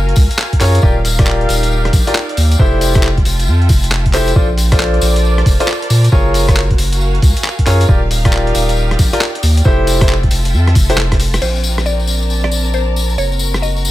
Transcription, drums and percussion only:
0.09 closed hi-hat
0.16 kick, open hi-hat, tambourine
0.30 closed hi-hat, tambourine
0.38 clap, tambourine
0.53 kick, closed hi-hat
0.61 clap, open hi-hat, tambourine
0.75 closed hi-hat, tambourine
0.82 kick, tambourine
1.05 open hi-hat, tambourine
1.19 kick, cross-stick, closed hi-hat
1.27 clap, tambourine
1.41 closed hi-hat
1.49 open hi-hat, tambourine
1.63 closed hi-hat, tambourine
1.71 tambourine
1.85 cross-stick, closed hi-hat
1.93 kick, open hi-hat, tambourine
2.07 closed hi-hat, tambourine
2.15 clap, tambourine
2.29 closed hi-hat
2.37 open hi-hat, tambourine
2.51 closed hi-hat, tambourine
2.59 kick, tambourine
2.81 open hi-hat, tambourine
2.95 kick, cross-stick, closed hi-hat, tambourine
3.02 clap, tambourine
3.18 kick, closed hi-hat
3.25 open hi-hat, tambourine
3.40 closed hi-hat, tambourine
3.48 tambourine
3.62 closed hi-hat
3.69 kick, open hi-hat, tambourine
3.83 closed hi-hat, tambourine
3.92 clap
4.06 kick, closed hi-hat
4.13 clap, open hi-hat, tambourine
4.27 closed hi-hat, tambourine
4.36 kick, tambourine
4.58 open hi-hat, tambourine
4.72 kick, cross-stick, closed hi-hat, tambourine
4.80 clap, tambourine
4.94 closed hi-hat
5.01 open hi-hat, tambourine
5.16 closed hi-hat, tambourine
5.25 tambourine
5.38 cross-stick, closed hi-hat
5.46 kick, open hi-hat, tambourine
5.60 closed hi-hat, tambourine
5.68 clap, tambourine
5.82 closed hi-hat
5.90 open hi-hat, tambourine
6.04 closed hi-hat, tambourine
6.12 kick, tambourine
6.34 open hi-hat, tambourine
6.49 kick, cross-stick, closed hi-hat, tambourine
6.56 clap, tambourine
6.71 kick, closed hi-hat
6.78 open hi-hat, tambourine
6.93 closed hi-hat, tambourine
7.01 tambourine
7.15 closed hi-hat
7.22 kick, open hi-hat, tambourine
7.37 closed hi-hat, tambourine
7.44 clap, tambourine
7.59 kick, closed hi-hat
7.67 clap, open hi-hat, tambourine
7.80 closed hi-hat, tambourine
7.89 kick, tambourine
8.11 open hi-hat, tambourine
8.25 kick, cross-stick, closed hi-hat, tambourine
8.32 clap, tambourine
8.47 closed hi-hat
8.55 open hi-hat, tambourine
8.69 closed hi-hat, tambourine
8.77 tambourine
8.91 cross-stick, closed hi-hat
8.99 kick, open hi-hat, tambourine
9.13 closed hi-hat, tambourine
9.21 clap, tambourine
9.35 closed hi-hat
9.43 open hi-hat, tambourine
9.57 closed hi-hat, tambourine
9.64 kick, tambourine
9.87 open hi-hat, tambourine
10.01 kick, cross-stick, closed hi-hat, tambourine
10.09 clap, tambourine
10.23 kick, closed hi-hat
10.31 open hi-hat, tambourine
10.45 closed hi-hat, tambourine
10.54 tambourine
10.67 cross-stick, closed hi-hat
10.75 kick, open hi-hat, tambourine
10.90 closed hi-hat, tambourine
10.97 cross-stick, clap
11.12 kick, cross-stick, closed hi-hat
11.20 open hi-hat, tambourine
11.33 cross-stick, closed hi-hat, tambourine
11.42 crash, tambourine
11.55 tambourine
11.64 tambourine
11.78 cross-stick, tambourine
11.86 tambourine
12.00 tambourine
12.07 tambourine
12.22 tambourine
12.30 tambourine
12.44 cross-stick
12.52 tambourine
12.66 tambourine
12.73 tambourine
12.96 tambourine
13.10 tambourine
13.18 tambourine
13.32 tambourine
13.39 tambourine
13.54 cross-stick, tambourine
13.63 tambourine
13.77 tambourine
13.85 tambourine

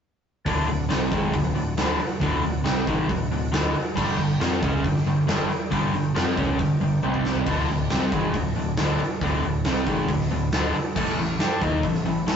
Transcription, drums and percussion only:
0.46 kick, open hi-hat
0.69 open hi-hat
0.90 snare, open hi-hat
1.01 snare
1.12 kick, open hi-hat
1.33 kick, open hi-hat
1.56 open hi-hat
1.77 snare, open hi-hat
2.00 open hi-hat
2.21 kick, open hi-hat
2.43 open hi-hat
2.65 snare, open hi-hat
2.87 kick, open hi-hat
3.09 kick, open hi-hat
3.32 open hi-hat
3.53 snare, open hi-hat
3.75 open hi-hat
3.97 kick, crash
4.19 open hi-hat
4.41 snare, open hi-hat
4.63 kick, open hi-hat
4.84 kick, open hi-hat
4.96 snare
5.07 open hi-hat
5.28 snare, open hi-hat
5.50 open hi-hat
5.72 kick, open hi-hat
5.94 open hi-hat
6.16 snare, open hi-hat
6.37 kick, open hi-hat
6.59 kick, open hi-hat
6.81 open hi-hat
7.03 high tom
7.14 kick
7.25 snare
7.35 floor tom
7.46 kick, open hi-hat, crash
7.68 open hi-hat
7.90 snare, open hi-hat
8.12 kick, open hi-hat
8.34 kick, open hi-hat
8.55 open hi-hat
8.77 snare, open hi-hat
8.99 open hi-hat
9.21 kick, open hi-hat
9.44 open hi-hat
9.64 snare, open hi-hat
9.76 snare
9.87 kick, open hi-hat
10.08 kick, open hi-hat
10.20 snare
10.30 open hi-hat
10.52 snare, open hi-hat
10.74 open hi-hat
10.96 kick, crash
11.18 open hi-hat
11.40 snare, open hi-hat
11.51 snare
11.61 kick, open hi-hat
11.83 kick, open hi-hat
11.94 snare
12.05 open hi-hat
12.27 snare, open hi-hat

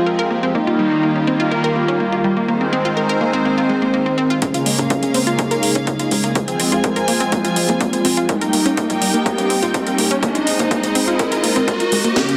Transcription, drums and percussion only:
4.42 kick, closed hi-hat
4.54 closed hi-hat
4.66 open hi-hat
4.79 closed hi-hat
4.90 kick, closed hi-hat
5.03 closed hi-hat
5.14 open hi-hat
5.27 closed hi-hat
5.39 kick, closed hi-hat
5.51 closed hi-hat
5.63 open hi-hat
5.75 closed hi-hat
5.87 kick, closed hi-hat
5.99 closed hi-hat
6.11 open hi-hat
6.24 closed hi-hat
6.35 kick, closed hi-hat
6.48 closed hi-hat
6.60 open hi-hat
6.72 closed hi-hat
6.84 kick, closed hi-hat
6.96 closed hi-hat
7.08 open hi-hat
7.20 closed hi-hat
7.32 kick, closed hi-hat
7.45 closed hi-hat
7.56 open hi-hat
7.69 closed hi-hat
7.81 kick, closed hi-hat
7.93 closed hi-hat
8.05 open hi-hat
8.29 kick, closed hi-hat
8.41 closed hi-hat
8.53 open hi-hat
8.66 closed hi-hat
8.77 kick, closed hi-hat
8.90 closed hi-hat
9.02 open hi-hat
9.14 closed hi-hat
9.26 kick, closed hi-hat
9.38 closed hi-hat
9.50 open hi-hat
9.62 closed hi-hat
9.74 kick, closed hi-hat
9.87 closed hi-hat
9.98 open hi-hat
10.11 closed hi-hat
10.23 kick, closed hi-hat
10.35 closed hi-hat
10.47 open hi-hat
10.59 closed hi-hat
10.71 kick, closed hi-hat
10.83 closed hi-hat
10.95 open hi-hat
11.08 closed hi-hat
11.19 kick, closed hi-hat
11.32 closed hi-hat
11.44 open hi-hat
11.56 closed hi-hat
11.68 kick, closed hi-hat
11.80 closed hi-hat
11.92 open hi-hat
12.04 closed hi-hat
12.16 kick, snare, closed hi-hat
12.29 closed hi-hat

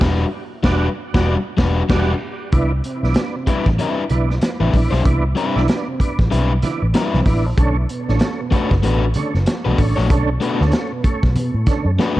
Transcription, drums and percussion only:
0.01 kick, snare, crash
0.64 kick, snare
1.14 kick, snare
1.58 kick, snare
1.89 kick, snare, crash
2.52 kick, closed hi-hat, muted conga
2.84 closed hi-hat
3.04 snare
3.14 snare, closed hi-hat, high conga
3.47 kick, closed hi-hat, muted conga
3.66 kick, snare
3.79 closed hi-hat, muted conga
4.10 closed hi-hat, muted conga, low conga
4.30 snare
4.41 snare, closed hi-hat, high conga
4.62 high conga
4.73 kick, open hi-hat
4.93 snare
5.05 kick, closed hi-hat, muted conga
5.37 closed hi-hat
5.57 snare
5.68 snare, closed hi-hat, high conga
6.00 kick, closed hi-hat
6.19 kick, snare
6.32 closed hi-hat, muted conga
6.62 snare, closed hi-hat, muted conga, low conga
6.94 snare, closed hi-hat, high conga
7.14 snare, high conga
7.25 kick, snare, open hi-hat
7.58 kick, closed hi-hat, muted conga
7.89 closed hi-hat
8.09 snare
8.19 snare, closed hi-hat, high conga
8.52 kick, closed hi-hat, muted conga
8.71 kick, snare
8.83 closed hi-hat, muted conga
9.14 closed hi-hat, muted conga, low conga
9.34 snare
9.46 snare, closed hi-hat, high conga
9.67 high conga
9.78 kick, open hi-hat
9.98 snare
10.10 kick, closed hi-hat, muted conga
10.42 closed hi-hat
10.61 snare
10.72 snare, closed hi-hat, high conga
11.04 kick, closed hi-hat
11.23 kick, snare
11.36 closed hi-hat, muted conga
11.66 kick, snare, closed hi-hat, muted conga, low conga
11.99 snare, high conga

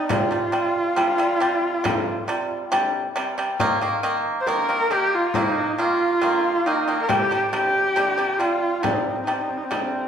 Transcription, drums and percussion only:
0.10 frame drum
0.76 frame drum
0.97 frame drum
1.42 frame drum
1.85 frame drum
2.51 frame drum
2.73 frame drum
3.60 frame drum
4.25 frame drum
4.47 frame drum
4.91 frame drum
5.34 frame drum
6.00 frame drum
6.22 frame drum
7.09 frame drum
7.53 frame drum
7.75 frame drum
7.97 frame drum
8.41 frame drum
8.84 frame drum
9.50 frame drum
9.72 frame drum

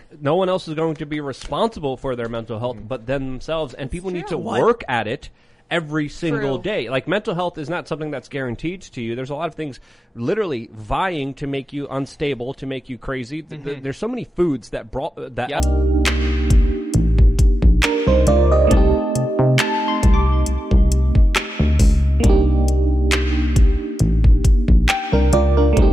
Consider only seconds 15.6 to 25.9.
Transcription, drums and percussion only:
15.63 closed hi-hat
16.06 clap, closed hi-hat
16.50 kick, closed hi-hat
16.94 closed hi-hat
17.18 kick
17.39 kick, closed hi-hat
17.62 kick
17.83 clap, closed hi-hat
18.27 closed hi-hat
18.71 kick, closed hi-hat
19.15 closed hi-hat
19.59 clap, closed hi-hat
20.03 kick, closed hi-hat
20.46 closed hi-hat
20.71 kick
20.92 closed hi-hat
21.15 kick
21.36 cross-stick, clap, closed hi-hat
21.79 kick, open hi-hat
22.24 kick, closed hi-hat
22.68 closed hi-hat
23.12 clap, closed hi-hat
23.56 kick, closed hi-hat
23.99 closed hi-hat
24.24 kick
24.44 kick, closed hi-hat
24.68 kick
24.89 clap, closed hi-hat
25.33 closed hi-hat
25.77 kick, closed hi-hat

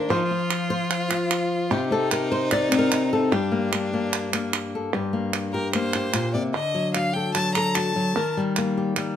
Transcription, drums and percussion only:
0.51 clap
0.91 clap
1.11 clap
1.31 clap
2.11 clap
2.51 clap
2.72 clap
2.92 clap
3.73 clap
4.13 clap
4.33 clap
4.53 clap
5.33 clap
5.73 clap
5.93 clap
6.14 clap
6.95 clap
7.35 clap
7.55 clap
7.75 clap
8.56 clap
8.96 clap

